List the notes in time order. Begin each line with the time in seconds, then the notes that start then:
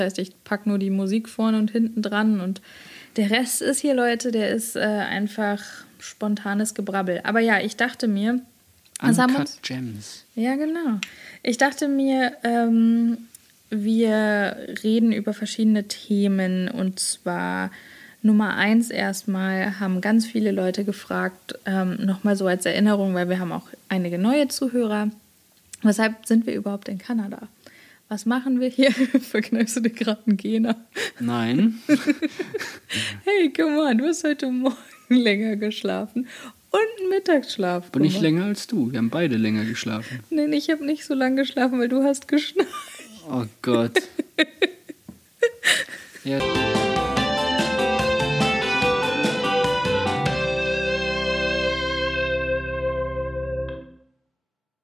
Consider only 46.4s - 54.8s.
Already playing: A1 G3 C4 E4 G4 A4 C5
46.54 A2 G3 C4 E4 A4, kick, closed hi-hat
46.75 A1 G3 C4 E4 G4 A4, snare, closed hi-hat
46.96 C2 B3 G4, kick, open hi-hat
47.06 G3 C4 E4 A4
47.16 D2 D3 A3 C4 F4 G4 A4 D5, kick, closed hi-hat
47.37 D2 C4 A4, closed hi-hat
47.48 C4 F4 A4
47.58 D2 C5, snare, closed hi-hat
47.78 D2 A3 B3 C4 F4 G4 A4, closed hi-hat
47.99 D2 F4 C5, kick, closed hi-hat
48.19 D3 A3 C4 F4 A4, kick, closed hi-hat
48.39 D2 A3 C4 F4 G4 A4, snare, closed hi-hat
48.61 F1 B3 G4 B4, open hi-hat
48.72 C4 F4 A4
48.81 G1 G3 B3 D4 F4 G4 B4, kick, closed hi-hat
49.02 G1 C4 A4, closed hi-hat
49.12 D4 F4 B4
49.23 G1, snare, closed hi-hat
49.43 G1 G3 B3 D4 F4 G4 B4, closed hi-hat
49.64 G1 D4 B4, kick, closed hi-hat
49.83 G2 G3 C4 D4 F4 A4 B4, kick, closed hi-hat
50.04 G1 G3 B3 D4 F4 G4 B4, snare
50.16 high tom
50.23 C2 C3 E3 G3 C5, kick, crash
50.28 C4 E4 C5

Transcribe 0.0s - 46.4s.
heißt, ich packe nur die Musik vorne und hinten dran. Und der Rest ist hier, Leute, der ist äh, einfach spontanes Gebrabbel. Aber ja, ich dachte mir, Uncut Gems. ja, genau. Ich dachte mir, ähm, wir reden über verschiedene Themen. Und zwar Nummer eins erstmal haben ganz viele Leute gefragt, ähm, nochmal so als Erinnerung, weil wir haben auch einige neue Zuhörer. Weshalb sind wir überhaupt in Kanada? Was machen wir hier? Verkneifst du dir gerade einen Gena? Nein, Hey, come on, du hast heute Morgen länger geschlafen und einen Mittagsschlaf ich gemacht. länger als du. Wir haben beide länger geschlafen. Nein, ich habe nicht so lange geschlafen, weil du hast geschnarcht. Oh Gott. Ja,